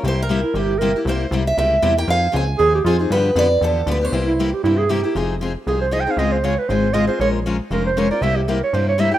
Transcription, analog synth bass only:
X:1
M:4/4
L:1/8
Q:"Swing" 1/4=235
K:Cphr
V:1 name="Analog synth bass" clef=bass
C,,4 G,,,4 | C,,2 C,,2 D,,2 =E,,2 | F,,2 D,,2 E,,2 F,,2 | G,,2 F,,2 =E,,2 =D,,2 |
C,,4 G,,4 | [K:Fm] F,,,4 C,,4 | D,,4 A,,,4 | B,,,4 F,,,4 |
C,,4 G,,4 |]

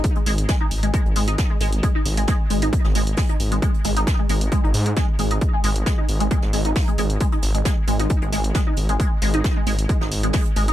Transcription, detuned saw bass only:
X:1
M:4/4
L:1/16
Q:1/4=134
K:D#phr
V:1 name="Detuned saw bass" clef=bass
z2 G,,,2 z2 G,,,2 z G,,, G,,,2 z2 G,,,2 | z2 G,,,2 z2 G,,,2 z G,,, G,,,2 z2 G,,,2 | z2 G,,,2 z2 G,,,2 z G,,, G,,2 z2 G,,,2 | z2 G,,,2 z2 G,,,2 z G,,, G,,,2 z2 G,,,2 |
z2 G,,,2 z2 G,,,2 z G,,, G,,,2 z2 G,,,2 | z2 G,,,2 z2 G,,,2 z G,,, G,,,2 z2 G,,,2 |]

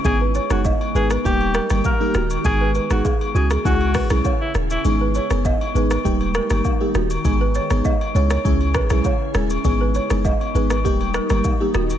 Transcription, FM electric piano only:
X:1
M:4/4
L:1/16
Q:1/4=100
K:G#m
V:1 name="FM electric piano"
[G,B,DG]3 [G,B,DG] z2 [G,B,DG]2 [=G,A,D=G]3 [G,A,DG] z [G,A,DG] z2 | [G,B,DG]3 [G,B,DG] z2 [G,CEG]2 [G,CEG]3 [G,CEG] z4 | [G,B,DG]3 [G,B,DG] z2 [G,B,DG]2 [=G,A,D=G]3 [G,A,DG] z [G,A,DG] z2 | [G,B,DG]3 [G,B,DG] z2 [G,CEG]2 [G,CEG]3 [G,CEG] z2 [G,CEG]2 |
[G,B,DG]3 [G,B,DG] z2 [G,B,DG]2 [=G,A,D=G]3 [G,A,DG] z [G,A,DG] z2 |]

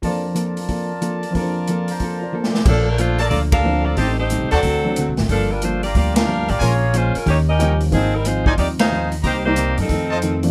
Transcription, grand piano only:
X:1
M:4/4
L:1/8
Q:"Swing" 1/4=182
K:Bb
V:1 name="Grand piano"
[F,,F,DAc]8 | [F,,F,B,Dc]4- [F,,F,B,Dc] [Fd]3 | z6 [F,A,CD]2 | [G,A,CE] z4 [^F,A,CD] z2 |
z8 | z6 [F,G,B,_D]2 | [F,B,CE] z6 z | z [G,B,Ed]3 z3 [F,A,CD] |]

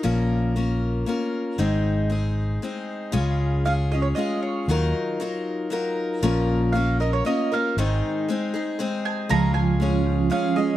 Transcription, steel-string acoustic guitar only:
X:1
M:3/4
L:1/8
Q:1/4=117
K:Db
V:1 name="Steel-string acoustic guitar"
[B,,F,B,DFB]2 [B,DFB]2 [B,DFB]2 | [A,,E,A,CEA]2 [A,CEA]2 [A,CEA]2 | [D,A,DFA]2 [A,DFA] [DFA] [A,DFA]2 | [E,G,EFB]2 [G,EFB]2 [G,EFB]2 |
[B,,F,B,DFB]2 [B,DFB] [B,DFB] [B,DFB] [B,DFB] | [A,,E,A,CEA]2 [A,CEA] [A,CEA] [A,CEA]2 | [D,A,DFA]2 [A,DFA]2 [A,DFA] [DFA] |]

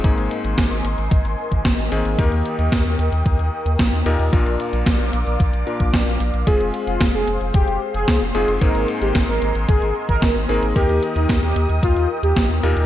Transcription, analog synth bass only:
X:1
M:4/4
L:1/16
Q:1/4=112
K:Ablyd
V:1 name="Analog synth bass" clef=bass
A,,, A,,, z A,,, A,,, A,,, A,,, A,,, A,,, A,,, z A,,, A,,, A,,, A,,, A,,, | E,, E,, z E,, E,, E,, E,, E,, E,, E,, z E,, B,,, E,, E,, E,, | B,,, B,,, z B,,, B,,, B,,, B,,, B,,, B,,, B,,, z B,,, B,,, B,,, B,,, B,,, | F,,, F,,, z F,,, F,,, F,,, F,,, F,,, F,,, F,,, z F,,, C,, F,,, F,,, F,,, |
A,,, A,,, z A,,, A,,, A,,, A,,, A,,, A,,, A,,, z A,,, A,,, A,,, A,,, A,,, | E,, E,, z E,, E,, E,, E,, E,, E,, E,, z E,, B,,, E,, E,, E,, |]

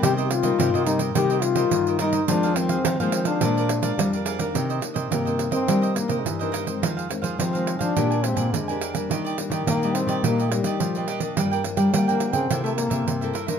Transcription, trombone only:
X:1
M:4/4
L:1/16
Q:1/4=106
K:Bbmix
V:1 name="Trombone"
G3/2 G/2 F4 E2 G2 F4 E2 | D2 C3 B, C D6- D z2 | [K:Cm] z4 B,3 C3 B,3/2 A,/2 G,3 z | z4 C3 D3 C2 A,3 z |
z4 B,2 C2 B,2 G,4 z2 | z4 B,3 C2 =A, B,4 z2 |]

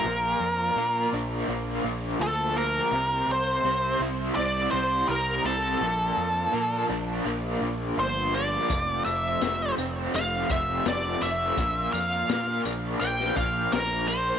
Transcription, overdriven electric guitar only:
X:1
M:4/4
L:1/8
Q:1/4=83
K:Bblyd
V:1 name="Overdriven electric guitar"
B,,2 B, D B, B,, F, B, | C,2 C E C C, G, C | B,,2 B, D B, B,, F, B, | F,,2 A, C A, C, F, A, |
B,,2 B, D B, B,, F, B, |]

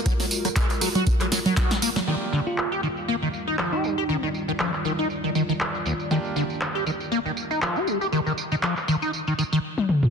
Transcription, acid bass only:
X:1
M:4/4
L:1/16
Q:"Swing 16ths" 1/4=119
K:Eb
V:1 name="Acid bass" clef=bass
_G, G, z G, A, z G, _G z G, G, G, G G, B, G, | E, z D, z2 G E, z B, E, z E F, G G, G | E, E, z E, F, z E, E z E, E, E, z2 E,, z | E, z D, z2 G E, z B, E, z E F, G G, G |
E, E, z E, F, z E, E z E, E, E, z4 |]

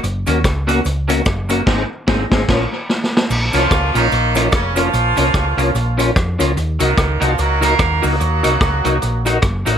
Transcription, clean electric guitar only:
X:1
M:4/4
L:1/8
Q:"Swing" 1/4=147
K:Bbm
V:1 name="Clean electric guitar"
z [G,B,DG] z [G,B,DG] z [G,B,DG] z [G,B,DG] | [A,CEA] z [A,CEA] [A,CEA] [F,B,DF] z3 | z [F,B,DF] z [F,B,DF] z [F,B,DF] z [F,B,DF] | z [F,B,DF] z [F,B,DF] z [F,B,DF] z [F,B,DF] |
z [G,B,EG] z [G,B,EG] z [G,B,EG] z [G,B,EG] | z [G,B,EG] z [G,B,EG] z [G,B,EG] z [G,B,EG] |]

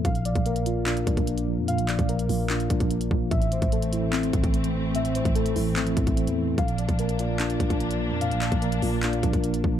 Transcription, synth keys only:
X:1
M:4/4
L:1/8
Q:1/4=147
K:Bblyd
V:1 name="Synth keys"
f d B F D4 | f d B F D4 | e c A E C4 | e c A E C4 |
f d B F D4 | f d B F D4 |]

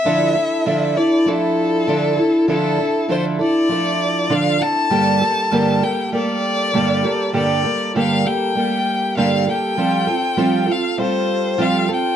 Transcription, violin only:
X:1
M:4/4
L:1/8
Q:1/4=99
K:Dm
V:1 name="Violin"
e3 d A4 | A2 c d3 f a- | a3 g d4 | d2 f g3 f g- |
g3 f c2 f g |]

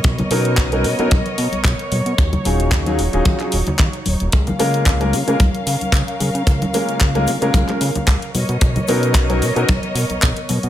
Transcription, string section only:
X:1
M:4/4
L:1/8
Q:"Swing 16ths" 1/4=112
K:Dbmix
V:1 name="String section"
[CBde]8 | [G,E]8 | [DBf]8- | [DBf]6- [DBf] [CBde]- |
[CBde]8 |]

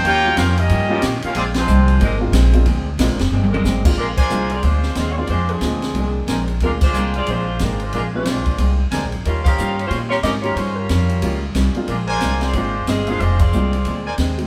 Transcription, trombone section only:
X:1
M:4/4
L:1/8
Q:"Swing" 1/4=182
K:Bb
V:1 name="Trombone section"
[B,_DG]2 [B,DF] [G,B,E]3 z [B,DF] | [F,_A,D] [F,A,C]4 z3 | z8 | [K:Bbmix] z8 |
z8 | z8 | z8 | z8 |
z8 | z8 | z8 |]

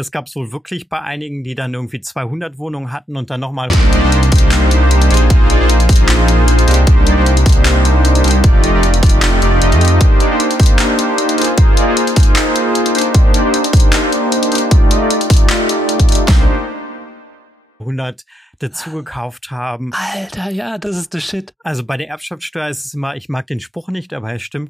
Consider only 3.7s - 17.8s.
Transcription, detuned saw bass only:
X:1
M:4/4
L:1/16
Q:"Swing 16ths" 1/4=153
K:Cm
V:1 name="Detuned saw bass" clef=bass
C,,2 C,, C,,3 C,,8 B,,,2 | B,,,2 B,,, B,,,3 B,,,8 C,,2 | C,,2 C,, C,,3 C,,8 C,,2 | F,,,2 F,,, F,,,3 F,,,4 F,,,2 F,,, F,,3 |
z16 | z16 | z16 | z16 |
C,,2 z12 z2 |]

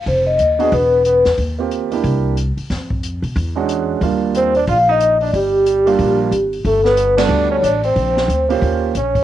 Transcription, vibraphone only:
X:1
M:4/4
L:1/16
Q:"Swing" 1/4=182
K:Eb
V:1 name="Vibraphone"
c2 e6 =B4 B3 z | z16 | z16 | z4 c2 d2 f2 e4 d2 |
G12- G2 z2 | =A2 =B4 d4 _d2 =d2 c2- | c6 z6 _d4 |]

